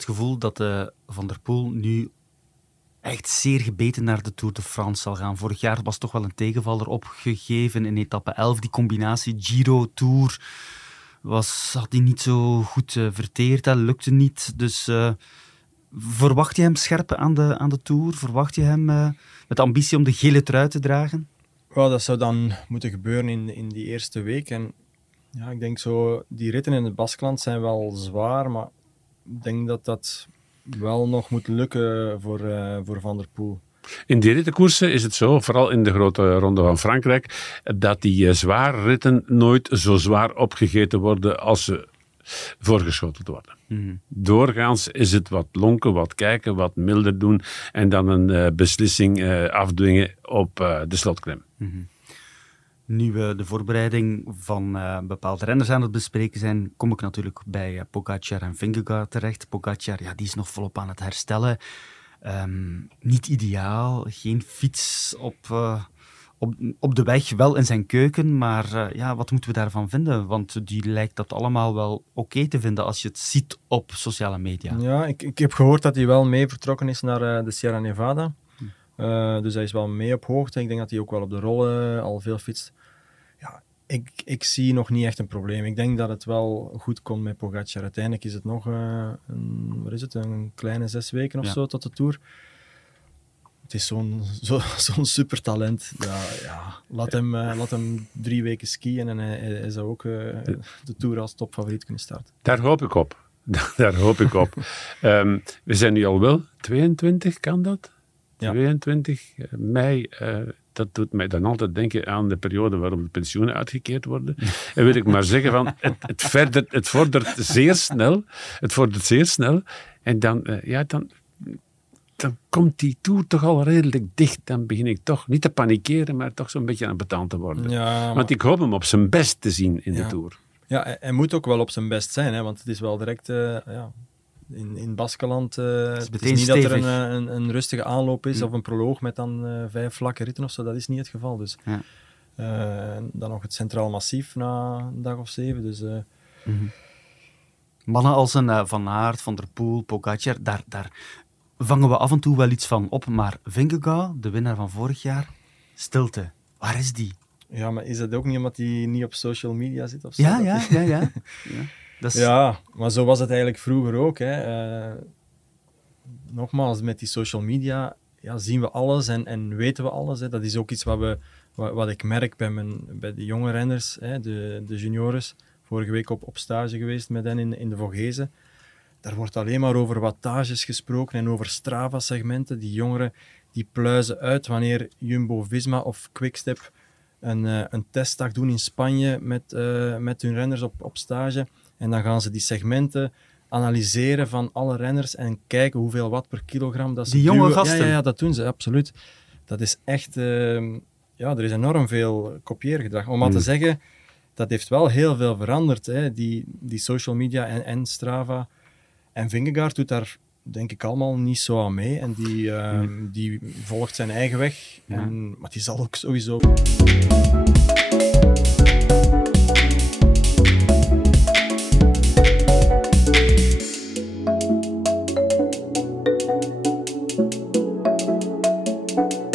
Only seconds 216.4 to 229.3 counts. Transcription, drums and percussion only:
216.43 kick
216.57 closed hi-hat
216.66 open hi-hat
216.80 kick, closed hi-hat
216.88 clap
217.02 closed hi-hat
217.11 open hi-hat
217.24 kick, closed hi-hat
217.47 closed hi-hat
217.55 kick, cross-stick, open hi-hat
217.69 closed hi-hat
217.78 clap
217.92 closed hi-hat
218.00 open hi-hat
218.14 closed hi-hat
218.23 kick
218.36 closed hi-hat
218.45 open hi-hat
218.59 kick, closed hi-hat
218.67 clap
218.81 closed hi-hat
218.90 open hi-hat
219.04 kick, closed hi-hat
219.26 cross-stick, closed hi-hat
219.34 kick, cross-stick, open hi-hat
219.48 closed hi-hat
219.57 clap
219.71 closed hi-hat
219.79 open hi-hat
219.93 closed hi-hat
220.02 kick
220.15 closed hi-hat
220.24 open hi-hat
220.38 kick, closed hi-hat
220.46 clap
220.60 closed hi-hat
220.69 open hi-hat
220.83 kick, closed hi-hat
221.05 closed hi-hat
221.14 kick, cross-stick, open hi-hat
221.27 closed hi-hat
221.36 clap
221.50 closed hi-hat
221.58 open hi-hat
221.72 closed hi-hat
221.81 kick
221.95 closed hi-hat
222.03 open hi-hat
222.17 kick, closed hi-hat
222.26 clap
222.39 closed hi-hat
222.48 open hi-hat
222.62 kick, cross-stick, closed hi-hat
222.84 cross-stick, closed hi-hat
222.93 kick, cross-stick, open hi-hat
223.07 closed hi-hat
223.15 clap
223.29 kick, closed hi-hat
223.37 open hi-hat
223.51 closed hi-hat
223.60 crash
223.74 closed hi-hat
223.96 closed hi-hat
224.41 closed hi-hat
224.63 closed hi-hat
224.86 closed hi-hat
225.08 closed hi-hat
225.30 closed hi-hat
225.53 closed hi-hat
225.75 closed hi-hat
226.20 closed hi-hat
226.42 closed hi-hat
226.65 closed hi-hat
226.87 closed hi-hat
227.09 closed hi-hat
227.32 closed hi-hat
227.54 closed hi-hat
227.99 closed hi-hat
228.21 closed hi-hat
228.44 closed hi-hat
228.66 closed hi-hat
228.89 closed hi-hat
229.11 closed hi-hat

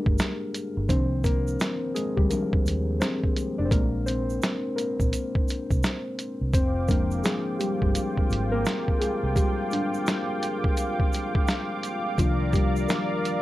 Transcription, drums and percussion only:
0.06 kick
0.18 snare, closed hi-hat, shaker
0.54 closed hi-hat, shaker
0.89 kick, closed hi-hat, shaker
1.24 kick, closed hi-hat, shaker
1.47 shaker
1.60 snare, closed hi-hat, shaker
1.96 closed hi-hat, shaker
2.18 kick
2.31 closed hi-hat, shaker
2.53 kick
2.66 closed hi-hat, shaker
3.01 snare, closed hi-hat, shaker
3.24 kick
3.36 closed hi-hat, shaker
3.71 kick, closed hi-hat, shaker
4.07 closed hi-hat, shaker
4.30 shaker
4.42 snare, closed hi-hat, shaker
4.78 closed hi-hat, shaker
5.00 kick, shaker
5.13 closed hi-hat, shaker
5.35 kick
5.48 closed hi-hat, shaker
5.71 kick, shaker
5.83 snare, closed hi-hat, shaker
6.19 closed hi-hat, shaker
6.53 kick, closed hi-hat, shaker
6.88 kick, closed hi-hat, shaker
7.11 shaker
7.24 snare, closed hi-hat, shaker
7.60 closed hi-hat, shaker
7.82 kick
7.95 closed hi-hat, shaker
8.17 kick
8.30 closed hi-hat, shaker
8.65 snare, closed hi-hat, shaker
8.88 kick
9.02 closed hi-hat, shaker
9.36 kick, closed hi-hat, shaker
9.71 closed hi-hat, shaker
9.94 shaker
10.06 snare, closed hi-hat, shaker
10.42 closed hi-hat, shaker
10.64 kick
10.77 closed hi-hat, shaker
11.00 kick
11.13 closed hi-hat, shaker
11.35 kick
11.47 snare, closed hi-hat, shaker
11.83 closed hi-hat, shaker
12.18 kick, closed hi-hat, shaker
12.53 kick, closed hi-hat, shaker
12.76 shaker
12.89 snare, closed hi-hat, shaker
13.25 closed hi-hat, shaker

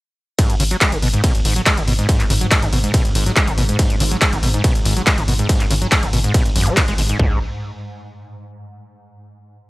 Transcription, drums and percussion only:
0.39 kick, closed hi-hat, ride
0.50 closed hi-hat
0.60 open hi-hat
0.71 closed hi-hat
0.81 kick, clap, closed hi-hat, ride
0.92 closed hi-hat
1.02 open hi-hat
1.14 closed hi-hat
1.24 kick, closed hi-hat, ride
1.35 closed hi-hat
1.45 open hi-hat
1.56 closed hi-hat
1.66 kick, clap, closed hi-hat, ride
1.77 closed hi-hat
1.88 open hi-hat
1.99 closed hi-hat
2.09 kick, closed hi-hat, ride
2.20 clap, closed hi-hat
2.30 open hi-hat
2.41 closed hi-hat
2.51 kick, clap, closed hi-hat, ride
2.63 closed hi-hat
2.73 open hi-hat
2.84 closed hi-hat
2.94 kick, closed hi-hat, ride
3.05 closed hi-hat
3.15 open hi-hat
3.26 closed hi-hat
3.36 kick, clap, closed hi-hat, ride
3.48 closed hi-hat
3.58 open hi-hat
3.69 closed hi-hat
3.79 kick, closed hi-hat, ride
3.90 closed hi-hat
4.00 open hi-hat
4.11 closed hi-hat
4.22 kick, clap, closed hi-hat, ride
4.33 closed hi-hat
4.43 open hi-hat
4.54 closed hi-hat
4.64 kick, closed hi-hat, ride
4.75 closed hi-hat
4.85 open hi-hat
4.97 closed hi-hat
5.07 kick, clap, closed hi-hat, ride
5.18 closed hi-hat
5.28 open hi-hat
5.39 closed hi-hat
5.49 kick, closed hi-hat, ride
5.60 clap, closed hi-hat
5.71 open hi-hat
5.82 closed hi-hat
5.92 kick, clap, closed hi-hat, ride
6.03 closed hi-hat
6.13 open hi-hat
6.24 closed hi-hat
6.34 kick, closed hi-hat, ride
6.46 closed hi-hat
6.56 open hi-hat
6.67 closed hi-hat
6.77 kick, clap, closed hi-hat, ride
6.88 closed hi-hat
6.98 open hi-hat
7.09 closed hi-hat
7.19 kick, floor tom

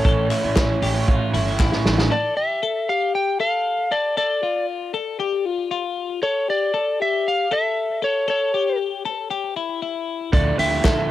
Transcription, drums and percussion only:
0.05 kick, closed hi-hat
0.31 clap, open hi-hat
0.56 kick, snare, clap, closed hi-hat
0.82 open hi-hat
1.08 kick, closed hi-hat
1.34 open hi-hat
1.60 kick, snare, clap
1.72 snare
1.86 snare
1.98 snare
10.33 kick, closed hi-hat
10.59 open hi-hat
10.84 kick, snare, clap, closed hi-hat

